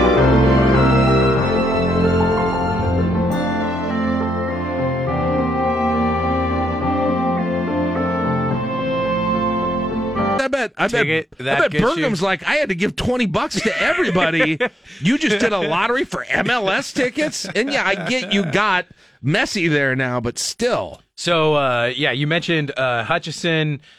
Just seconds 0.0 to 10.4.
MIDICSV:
0, 0, Header, 1, 14, 480
1, 0, Start_track
1, 0, Key_signature, -1, "major"
1, 0, Tempo, 578592
1, 631, Tempo, 634921
1, 1110, Time_signature, 3, 2, 24, 8
1, 2551, Tempo, 600601
1, 3511, Tempo, 574163
1, 6391, Tempo, 552486
1, 8510, End_track
2, 0, Start_track
2, 0, Title_t, "Violin section"
2, 0, Program_c, 0, 48
2, 0, Note_on_c, 0, 86, 98
2, 140, Note_on_c, 0, 84, 93
2, 144, Note_off_c, 0, 86, 0
2, 619, Note_on_c, 0, 88, 102
2, 628, Note_off_c, 0, 84, 0
2, 1098, Note_off_c, 0, 88, 0
2, 1107, Note_on_c, 0, 88, 86
2, 1594, Note_off_c, 0, 88, 0
2, 1605, Note_on_c, 0, 89, 71
2, 2317, Note_off_c, 0, 89, 0
2, 2546, Note_on_c, 0, 84, 49
2, 4439, Note_off_c, 0, 84, 0
2, 4488, Note_on_c, 0, 79, 49
2, 5432, Note_off_c, 0, 79, 0
2, 5459, Note_on_c, 0, 81, 44
2, 5915, Note_off_c, 0, 81, 0
2, 5925, Note_on_c, 0, 81, 48
2, 6388, Note_off_c, 0, 81, 0
2, 6397, Note_on_c, 0, 79, 54
2, 6880, Note_on_c, 0, 77, 45
2, 6883, Note_off_c, 0, 79, 0
2, 7348, Note_off_c, 0, 77, 0
2, 7358, Note_on_c, 0, 77, 50
2, 7590, Note_off_c, 0, 77, 0
2, 7595, Note_on_c, 0, 81, 53
2, 8313, Note_off_c, 0, 81, 0
2, 8314, Note_on_c, 0, 82, 49
2, 8510, Note_off_c, 0, 82, 0
2, 8510, End_track
3, 0, Start_track
3, 0, Title_t, "Flute section"
3, 0, Program_c, 1, 73
3, 0, Note_on_c, 1, 74, 97
3, 144, Note_off_c, 1, 74, 0
3, 156, Note_on_c, 1, 72, 88
3, 621, Note_on_c, 1, 76, 81
3, 635, Note_off_c, 1, 72, 0
3, 1097, Note_off_c, 1, 76, 0
3, 1106, Note_on_c, 1, 76, 83
3, 1593, Note_off_c, 1, 76, 0
3, 1604, Note_on_c, 1, 77, 64
3, 2316, Note_off_c, 1, 77, 0
3, 2565, Note_on_c, 1, 74, 71
3, 3014, Note_off_c, 1, 74, 0
3, 3061, Note_on_c, 1, 72, 52
3, 3515, Note_off_c, 1, 72, 0
3, 3521, Note_on_c, 1, 77, 60
3, 3999, Note_off_c, 1, 77, 0
3, 4007, Note_on_c, 1, 79, 69
3, 5439, Note_off_c, 1, 79, 0
3, 5449, Note_on_c, 1, 79, 74
3, 5908, Note_off_c, 1, 79, 0
3, 5917, Note_on_c, 1, 77, 61
3, 6392, Note_on_c, 1, 81, 66
3, 6393, Note_off_c, 1, 77, 0
3, 6880, Note_off_c, 1, 81, 0
3, 6893, Note_on_c, 1, 84, 80
3, 8044, Note_off_c, 1, 84, 0
3, 8314, Note_on_c, 1, 79, 73
3, 8510, Note_off_c, 1, 79, 0
3, 8510, End_track
4, 0, Start_track
4, 0, Title_t, "Oboe"
4, 0, Program_c, 2, 68
4, 0, Note_on_c, 2, 74, 98
4, 138, Note_off_c, 2, 74, 0
4, 144, Note_on_c, 2, 72, 89
4, 613, Note_on_c, 2, 76, 88
4, 625, Note_off_c, 2, 72, 0
4, 1088, Note_off_c, 2, 76, 0
4, 1093, Note_on_c, 2, 76, 79
4, 1593, Note_on_c, 2, 77, 65
4, 1604, Note_off_c, 2, 76, 0
4, 2311, Note_off_c, 2, 77, 0
4, 8510, End_track
5, 0, Start_track
5, 0, Title_t, "Violin section"
5, 0, Program_c, 3, 48
5, 25, Note_on_c, 3, 65, 61
5, 29, Note_on_c, 3, 71, 62
5, 140, Note_on_c, 3, 69, 62
5, 144, Note_off_c, 3, 65, 0
5, 146, Note_off_c, 3, 71, 0
5, 147, Note_on_c, 3, 60, 64
5, 252, Note_off_c, 3, 69, 0
5, 255, Note_on_c, 3, 65, 63
5, 256, Note_off_c, 3, 60, 0
5, 257, Note_on_c, 3, 72, 57
5, 368, Note_on_c, 3, 69, 58
5, 372, Note_on_c, 3, 60, 57
5, 380, Note_off_c, 3, 65, 0
5, 380, Note_off_c, 3, 72, 0
5, 498, Note_off_c, 3, 69, 0
5, 501, Note_off_c, 3, 60, 0
5, 506, Note_on_c, 3, 72, 53
5, 507, Note_on_c, 3, 65, 56
5, 623, Note_on_c, 3, 58, 61
5, 627, Note_on_c, 3, 70, 60
5, 631, Note_off_c, 3, 65, 0
5, 631, Note_off_c, 3, 72, 0
5, 735, Note_off_c, 3, 58, 0
5, 737, Note_off_c, 3, 70, 0
5, 741, Note_on_c, 3, 60, 57
5, 742, Note_on_c, 3, 72, 53
5, 861, Note_on_c, 3, 58, 53
5, 862, Note_off_c, 3, 60, 0
5, 863, Note_off_c, 3, 72, 0
5, 864, Note_on_c, 3, 70, 57
5, 984, Note_off_c, 3, 58, 0
5, 984, Note_on_c, 3, 60, 57
5, 985, Note_off_c, 3, 70, 0
5, 986, Note_on_c, 3, 72, 58
5, 1109, Note_off_c, 3, 60, 0
5, 1110, Note_off_c, 3, 72, 0
5, 1110, Note_on_c, 3, 69, 58
5, 1114, Note_on_c, 3, 57, 62
5, 1226, Note_off_c, 3, 69, 0
5, 1228, Note_off_c, 3, 57, 0
5, 1235, Note_on_c, 3, 72, 53
5, 1238, Note_on_c, 3, 60, 54
5, 1357, Note_on_c, 3, 69, 51
5, 1360, Note_off_c, 3, 72, 0
5, 1361, Note_off_c, 3, 60, 0
5, 1362, Note_on_c, 3, 57, 53
5, 1482, Note_off_c, 3, 69, 0
5, 1484, Note_off_c, 3, 57, 0
5, 1496, Note_on_c, 3, 60, 50
5, 1497, Note_on_c, 3, 72, 54
5, 1607, Note_on_c, 3, 57, 50
5, 1611, Note_off_c, 3, 60, 0
5, 1611, Note_on_c, 3, 69, 55
5, 1612, Note_off_c, 3, 72, 0
5, 1718, Note_off_c, 3, 57, 0
5, 1720, Note_off_c, 3, 69, 0
5, 1731, Note_on_c, 3, 60, 51
5, 1733, Note_on_c, 3, 72, 49
5, 1847, Note_off_c, 3, 60, 0
5, 1848, Note_off_c, 3, 72, 0
5, 1850, Note_on_c, 3, 57, 46
5, 1856, Note_on_c, 3, 69, 49
5, 1962, Note_on_c, 3, 60, 47
5, 1965, Note_off_c, 3, 57, 0
5, 1968, Note_off_c, 3, 69, 0
5, 1968, Note_on_c, 3, 72, 49
5, 2077, Note_on_c, 3, 57, 49
5, 2078, Note_on_c, 3, 69, 51
5, 2079, Note_off_c, 3, 60, 0
5, 2082, Note_off_c, 3, 72, 0
5, 2188, Note_off_c, 3, 57, 0
5, 2188, Note_off_c, 3, 69, 0
5, 2201, Note_on_c, 3, 72, 48
5, 2203, Note_on_c, 3, 60, 49
5, 2319, Note_off_c, 3, 72, 0
5, 2320, Note_off_c, 3, 60, 0
5, 2325, Note_on_c, 3, 57, 48
5, 2327, Note_on_c, 3, 69, 46
5, 2440, Note_off_c, 3, 57, 0
5, 2441, Note_off_c, 3, 69, 0
5, 2446, Note_on_c, 3, 72, 51
5, 2450, Note_on_c, 3, 60, 52
5, 2557, Note_on_c, 3, 77, 53
5, 2558, Note_off_c, 3, 72, 0
5, 2560, Note_off_c, 3, 60, 0
5, 2781, Note_off_c, 3, 77, 0
5, 2798, Note_on_c, 3, 76, 54
5, 3030, Note_on_c, 3, 74, 52
5, 3040, Note_off_c, 3, 76, 0
5, 3262, Note_on_c, 3, 72, 45
5, 3274, Note_off_c, 3, 74, 0
5, 3986, Note_off_c, 3, 72, 0
5, 3995, Note_on_c, 3, 72, 50
5, 4467, Note_off_c, 3, 72, 0
5, 4488, Note_on_c, 3, 76, 50
5, 4713, Note_on_c, 3, 74, 43
5, 4722, Note_off_c, 3, 76, 0
5, 5445, Note_off_c, 3, 74, 0
5, 5446, Note_on_c, 3, 72, 49
5, 5906, Note_off_c, 3, 72, 0
5, 5915, Note_on_c, 3, 72, 48
5, 6383, Note_off_c, 3, 72, 0
5, 6400, Note_on_c, 3, 70, 55
5, 6643, Note_off_c, 3, 70, 0
5, 6647, Note_on_c, 3, 69, 55
5, 8316, Note_off_c, 3, 69, 0
5, 8319, Note_on_c, 3, 74, 55
5, 8510, Note_off_c, 3, 74, 0
5, 8510, End_track
6, 0, Start_track
6, 0, Title_t, "Clarinet"
6, 0, Program_c, 4, 71
6, 2545, Note_on_c, 4, 62, 75
6, 3031, Note_on_c, 4, 60, 58
6, 3043, Note_off_c, 4, 62, 0
6, 3505, Note_on_c, 4, 65, 69
6, 3517, Note_off_c, 4, 60, 0
6, 3983, Note_off_c, 4, 65, 0
6, 3988, Note_on_c, 4, 67, 81
6, 5414, Note_off_c, 4, 67, 0
6, 5446, Note_on_c, 4, 67, 73
6, 5914, Note_on_c, 4, 65, 60
6, 5926, Note_off_c, 4, 67, 0
6, 6402, Note_on_c, 4, 69, 70
6, 6415, Note_off_c, 4, 65, 0
6, 6875, Note_off_c, 4, 69, 0
6, 6881, Note_on_c, 4, 72, 89
6, 8057, Note_off_c, 4, 72, 0
6, 8313, Note_on_c, 4, 67, 78
6, 8510, Note_off_c, 4, 67, 0
6, 8510, End_track
7, 0, Start_track
7, 0, Title_t, "Grand piano"
7, 0, Program_c, 5, 0
7, 0, Control_c, 5, 64, 127
7, 0, Note_on_c, 5, 35, 93
7, 0, Note_on_c, 5, 55, 71
7, 0, Note_on_c, 5, 65, 78
7, 27, Note_on_c, 5, 67, 70
7, 98, Note_off_c, 5, 65, 0
7, 135, Note_off_c, 5, 35, 0
7, 139, Note_on_c, 5, 36, 86
7, 145, Note_off_c, 5, 67, 0
7, 163, Control_c, 5, 64, 0
7, 165, Note_off_c, 5, 55, 0
7, 263, Note_on_c, 5, 57, 67
7, 311, Control_c, 5, 64, 127
7, 375, Note_on_c, 5, 65, 66
7, 457, Note_off_c, 5, 57, 0
7, 498, Note_on_c, 5, 72, 58
7, 576, Note_off_c, 5, 65, 0
7, 602, Note_off_c, 5, 36, 0
7, 614, Note_on_c, 5, 36, 82
7, 627, Note_off_c, 5, 72, 0
7, 645, Control_c, 5, 64, 0
7, 748, Note_on_c, 5, 58, 59
7, 797, Control_c, 5, 64, 127
7, 861, Note_on_c, 5, 67, 64
7, 938, Note_off_c, 5, 58, 0
7, 979, Note_on_c, 5, 72, 59
7, 1058, Note_off_c, 5, 67, 0
7, 1087, Note_off_c, 5, 36, 0
7, 1092, Note_on_c, 5, 41, 72
7, 1106, Note_off_c, 5, 72, 0
7, 1128, Control_c, 5, 64, 0
7, 1226, Note_on_c, 5, 57, 59
7, 1241, Control_c, 5, 64, 127
7, 1350, Note_on_c, 5, 69, 61
7, 1429, Note_off_c, 5, 57, 0
7, 1478, Note_on_c, 5, 72, 59
7, 1552, Note_off_c, 5, 69, 0
7, 1594, Note_on_c, 5, 69, 60
7, 1675, Note_off_c, 5, 72, 0
7, 1723, Note_on_c, 5, 81, 61
7, 1791, Note_off_c, 5, 69, 0
7, 1851, Note_on_c, 5, 84, 60
7, 1913, Note_off_c, 5, 81, 0
7, 1966, Note_on_c, 5, 81, 53
7, 2035, Note_off_c, 5, 84, 0
7, 2082, Note_on_c, 5, 69, 57
7, 2152, Note_off_c, 5, 81, 0
7, 2193, Note_on_c, 5, 72, 57
7, 2270, Note_off_c, 5, 69, 0
7, 2312, Note_on_c, 5, 69, 55
7, 2387, Note_off_c, 5, 72, 0
7, 2435, Note_on_c, 5, 57, 52
7, 2504, Note_off_c, 5, 69, 0
7, 2513, Note_off_c, 5, 41, 0
7, 2551, Note_off_c, 5, 57, 0
7, 2552, Note_on_c, 5, 41, 55
7, 2569, Control_c, 5, 64, 0
7, 2697, Control_c, 5, 64, 127
7, 2801, Note_on_c, 5, 60, 49
7, 3025, Note_on_c, 5, 72, 45
7, 3185, Note_off_c, 5, 60, 0
7, 3273, Note_on_c, 5, 69, 48
7, 3412, Note_off_c, 5, 72, 0
7, 3499, Note_on_c, 5, 60, 44
7, 3655, Note_off_c, 5, 69, 0
7, 3746, Note_on_c, 5, 48, 41
7, 3891, Note_off_c, 5, 60, 0
7, 3961, Note_off_c, 5, 41, 0
7, 3991, Note_off_c, 5, 48, 0
7, 3991, Note_on_c, 5, 40, 57
7, 4010, Control_c, 5, 64, 0
7, 4145, Control_c, 5, 64, 127
7, 4245, Note_on_c, 5, 60, 48
7, 4471, Note_on_c, 5, 72, 48
7, 4624, Note_off_c, 5, 60, 0
7, 4709, Note_on_c, 5, 70, 50
7, 4860, Note_off_c, 5, 72, 0
7, 4950, Note_on_c, 5, 60, 45
7, 5105, Note_off_c, 5, 70, 0
7, 5207, Note_on_c, 5, 52, 45
7, 5345, Note_off_c, 5, 60, 0
7, 5411, Note_off_c, 5, 40, 0
7, 5441, Note_on_c, 5, 41, 57
7, 5447, Note_off_c, 5, 52, 0
7, 5460, Control_c, 5, 64, 0
7, 5600, Control_c, 5, 64, 127
7, 5671, Note_on_c, 5, 60, 48
7, 5912, Note_on_c, 5, 72, 51
7, 6053, Note_off_c, 5, 60, 0
7, 6163, Note_on_c, 5, 69, 46
7, 6295, Note_off_c, 5, 72, 0
7, 6395, Note_on_c, 5, 60, 45
7, 6546, Note_off_c, 5, 69, 0
7, 6653, Note_on_c, 5, 48, 44
7, 6786, Note_off_c, 5, 60, 0
7, 6844, Note_off_c, 5, 41, 0
7, 6876, Note_on_c, 5, 45, 57
7, 6888, Note_off_c, 5, 48, 0
7, 6895, Control_c, 5, 64, 0
7, 7024, Control_c, 5, 64, 127
7, 7116, Note_on_c, 5, 60, 47
7, 7352, Note_on_c, 5, 72, 51
7, 7498, Note_off_c, 5, 60, 0
7, 7602, Note_on_c, 5, 65, 54
7, 7734, Note_off_c, 5, 72, 0
7, 7844, Note_on_c, 5, 60, 49
7, 7979, Note_off_c, 5, 65, 0
7, 8093, Note_on_c, 5, 57, 48
7, 8222, Note_off_c, 5, 60, 0
7, 8275, Note_off_c, 5, 45, 0
7, 8323, Note_off_c, 5, 57, 0
7, 8329, Control_c, 5, 64, 0
7, 8337, Note_on_c, 5, 43, 64
7, 8462, Control_c, 5, 64, 127
7, 8510, Note_off_c, 5, 43, 0
7, 8510, End_track
8, 0, Start_track
8, 0, Title_t, "Viola section"
8, 0, Program_c, 6, 48
8, 0, Note_on_c, 6, 71, 90
8, 127, Note_on_c, 6, 69, 81
8, 131, Note_off_c, 6, 71, 0
8, 369, Note_off_c, 6, 69, 0
8, 371, Note_on_c, 6, 74, 77
8, 625, Note_off_c, 6, 74, 0
8, 627, Note_on_c, 6, 72, 66
8, 856, Note_on_c, 6, 70, 68
8, 864, Note_off_c, 6, 72, 0
8, 1105, Note_off_c, 6, 70, 0
8, 1107, Note_on_c, 6, 69, 78
8, 2316, Note_off_c, 6, 69, 0
8, 2552, Note_on_c, 6, 57, 53
8, 3480, Note_off_c, 6, 57, 0
8, 3510, Note_on_c, 6, 62, 54
8, 3747, Note_off_c, 6, 62, 0
8, 3760, Note_on_c, 6, 60, 51
8, 3993, Note_off_c, 6, 60, 0
8, 4003, Note_on_c, 6, 60, 51
8, 4237, Note_off_c, 6, 60, 0
8, 4242, Note_on_c, 6, 58, 46
8, 4479, Note_off_c, 6, 58, 0
8, 4491, Note_on_c, 6, 58, 51
8, 4958, Note_off_c, 6, 58, 0
8, 4963, Note_on_c, 6, 60, 58
8, 5207, Note_off_c, 6, 60, 0
8, 5207, Note_on_c, 6, 62, 49
8, 5447, Note_off_c, 6, 62, 0
8, 5457, Note_on_c, 6, 60, 52
8, 5673, Note_on_c, 6, 58, 44
8, 5687, Note_off_c, 6, 60, 0
8, 5912, Note_off_c, 6, 58, 0
8, 5915, Note_on_c, 6, 57, 55
8, 6148, Note_off_c, 6, 57, 0
8, 6158, Note_on_c, 6, 62, 52
8, 6883, Note_off_c, 6, 62, 0
8, 6885, Note_on_c, 6, 60, 54
8, 7114, Note_off_c, 6, 60, 0
8, 7124, Note_on_c, 6, 60, 48
8, 7820, Note_off_c, 6, 60, 0
8, 7846, Note_on_c, 6, 57, 55
8, 8064, Note_off_c, 6, 57, 0
8, 8075, Note_on_c, 6, 57, 56
8, 8309, Note_off_c, 6, 57, 0
8, 8315, Note_on_c, 6, 58, 53
8, 8510, Note_off_c, 6, 58, 0
8, 8510, End_track
9, 0, Start_track
9, 0, Title_t, "French horn section"
9, 0, Program_c, 7, 60
9, 0, Note_on_c, 7, 55, 87
9, 0, Note_on_c, 7, 65, 80
9, 115, Note_off_c, 7, 55, 0
9, 128, Note_on_c, 7, 57, 78
9, 617, Note_on_c, 7, 67, 67
9, 620, Note_on_c, 7, 58, 65
9, 622, Note_off_c, 7, 57, 0
9, 631, Note_off_c, 7, 65, 0
9, 1103, Note_off_c, 7, 67, 0
9, 1104, Note_off_c, 7, 58, 0
9, 1106, Note_on_c, 7, 57, 67
9, 1108, Note_on_c, 7, 72, 67
9, 2292, Note_off_c, 7, 72, 0
9, 2315, Note_off_c, 7, 57, 0
9, 2543, Note_on_c, 7, 72, 51
9, 2544, Note_on_c, 7, 57, 51
9, 3957, Note_off_c, 7, 57, 0
9, 4002, Note_on_c, 7, 58, 48
9, 5408, Note_off_c, 7, 72, 0
9, 5421, Note_off_c, 7, 58, 0
9, 5462, Note_on_c, 7, 72, 52
9, 5464, Note_on_c, 7, 57, 55
9, 6890, Note_off_c, 7, 57, 0
9, 6892, Note_on_c, 7, 53, 52
9, 8286, Note_off_c, 7, 72, 0
9, 8289, Note_off_c, 7, 53, 0
9, 8305, Note_on_c, 7, 55, 58
9, 8310, Note_on_c, 7, 72, 57
9, 8510, Note_off_c, 7, 55, 0
9, 8510, Note_off_c, 7, 72, 0
9, 8510, End_track
10, 0, Start_track
10, 0, Title_t, "Cello section"
10, 0, Program_c, 8, 48
10, 0, Note_on_c, 8, 47, 88
10, 135, Note_off_c, 8, 47, 0
10, 143, Note_on_c, 8, 48, 82
10, 1090, Note_off_c, 8, 48, 0
10, 1109, Note_on_c, 8, 41, 66
10, 2366, Note_off_c, 8, 41, 0
10, 3037, Note_on_c, 8, 57, 51
10, 3479, Note_off_c, 8, 57, 0
10, 3512, Note_on_c, 8, 60, 58
10, 3985, Note_off_c, 8, 60, 0
10, 4002, Note_on_c, 8, 62, 62
10, 4240, Note_off_c, 8, 62, 0
10, 4243, Note_on_c, 8, 60, 56
10, 4479, Note_off_c, 8, 60, 0
10, 4485, Note_on_c, 8, 58, 53
10, 4965, Note_off_c, 8, 58, 0
10, 4965, Note_on_c, 8, 60, 55
10, 5448, Note_off_c, 8, 60, 0
10, 5452, Note_on_c, 8, 62, 59
10, 5680, Note_off_c, 8, 62, 0
10, 5683, Note_on_c, 8, 60, 60
10, 5917, Note_off_c, 8, 60, 0
10, 5921, Note_on_c, 8, 57, 53
10, 6157, Note_off_c, 8, 57, 0
10, 6157, Note_on_c, 8, 62, 54
10, 6390, Note_off_c, 8, 62, 0
10, 6398, Note_on_c, 8, 60, 52
10, 6642, Note_off_c, 8, 60, 0
10, 6643, Note_on_c, 8, 57, 57
10, 6883, Note_off_c, 8, 57, 0
10, 6895, Note_on_c, 8, 53, 52
10, 7118, Note_on_c, 8, 52, 52
10, 7127, Note_off_c, 8, 53, 0
10, 7357, Note_off_c, 8, 52, 0
10, 7359, Note_on_c, 8, 53, 51
10, 7595, Note_off_c, 8, 53, 0
10, 7596, Note_on_c, 8, 57, 59
10, 8510, Note_off_c, 8, 57, 0
10, 8510, End_track
11, 0, Start_track
11, 0, Title_t, "Timpani"
11, 0, Program_c, 10, 47
11, 1109, Note_on_c, 10, 41, 35
11, 1168, Note_off_c, 10, 41, 0
11, 1177, Note_on_c, 10, 41, 35
11, 1233, Note_off_c, 10, 41, 0
11, 1370, Note_on_c, 10, 41, 40
11, 1423, Note_off_c, 10, 41, 0
11, 1432, Note_on_c, 10, 41, 40
11, 1483, Note_off_c, 10, 41, 0
11, 1492, Note_on_c, 10, 41, 43
11, 1549, Note_off_c, 10, 41, 0
11, 1558, Note_on_c, 10, 41, 46
11, 1611, Note_off_c, 10, 41, 0
11, 1621, Note_on_c, 10, 41, 49
11, 1671, Note_off_c, 10, 41, 0
11, 1681, Note_on_c, 10, 41, 53
11, 1738, Note_off_c, 10, 41, 0
11, 1746, Note_on_c, 10, 41, 54
11, 1798, Note_off_c, 10, 41, 0
11, 1807, Note_on_c, 10, 41, 57
11, 1860, Note_off_c, 10, 41, 0
11, 1869, Note_on_c, 10, 41, 58
11, 1912, Note_off_c, 10, 41, 0
11, 1921, Note_on_c, 10, 41, 58
11, 1975, Note_off_c, 10, 41, 0
11, 1984, Note_on_c, 10, 41, 63
11, 2037, Note_off_c, 10, 41, 0
11, 2046, Note_on_c, 10, 41, 65
11, 2095, Note_off_c, 10, 41, 0
11, 2104, Note_on_c, 10, 41, 72
11, 2152, Note_off_c, 10, 41, 0
11, 2161, Note_on_c, 10, 41, 79
11, 2211, Note_off_c, 10, 41, 0
11, 2220, Note_on_c, 10, 41, 83
11, 2279, Note_off_c, 10, 41, 0
11, 2288, Note_on_c, 10, 41, 79
11, 2337, Note_off_c, 10, 41, 0
11, 2346, Note_on_c, 10, 41, 87
11, 2401, Note_off_c, 10, 41, 0
11, 2411, Note_on_c, 10, 41, 89
11, 2462, Note_off_c, 10, 41, 0
11, 2471, Note_on_c, 10, 41, 94
11, 2528, Note_off_c, 10, 41, 0
11, 8510, End_track
12, 0, Start_track
12, 0, Title_t, "Double bass section"
12, 0, Program_c, 11, 48
12, 0, Note_on_c, 11, 35, 75
12, 136, Note_off_c, 11, 35, 0
12, 141, Note_on_c, 11, 36, 74
12, 1089, Note_off_c, 11, 36, 0
12, 1110, Note_on_c, 11, 29, 69
12, 2366, Note_off_c, 11, 29, 0
12, 2559, Note_on_c, 11, 41, 51
12, 3965, Note_off_c, 11, 41, 0
12, 4002, Note_on_c, 11, 40, 55
12, 5421, Note_off_c, 11, 40, 0
12, 5450, Note_on_c, 11, 41, 55
12, 6883, Note_off_c, 11, 41, 0
12, 6884, Note_on_c, 11, 33, 57
12, 7834, Note_off_c, 11, 33, 0
12, 7841, Note_on_c, 11, 29, 52
12, 8307, Note_off_c, 11, 29, 0
12, 8319, Note_on_c, 11, 31, 60
12, 8510, Note_off_c, 11, 31, 0
12, 8510, End_track
13, 0, Start_track
13, 0, Title_t, "Tuba"
13, 0, Program_c, 12, 58
13, 0, Note_on_c, 12, 35, 82
13, 137, Note_off_c, 12, 35, 0
13, 146, Note_on_c, 12, 36, 80
13, 1091, Note_off_c, 12, 36, 0
13, 1108, Note_on_c, 12, 29, 70
13, 2365, Note_off_c, 12, 29, 0
13, 8510, End_track
14, 0, Start_track
14, 0, Title_t, "Drums"
14, 2563, Note_on_c, 9, 81, 36
14, 2643, Note_off_c, 9, 81, 0
14, 8510, End_track
0, 0, End_of_file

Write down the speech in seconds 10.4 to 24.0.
I bet. I Ticket, bet. I bet you- Burgum's like I had to give twenty bucks to everybody. you just did a lottery for MLS tickets, and yeah, I get you got Messi there now, but still. So uh, yeah, you mentioned uh, Hutchinson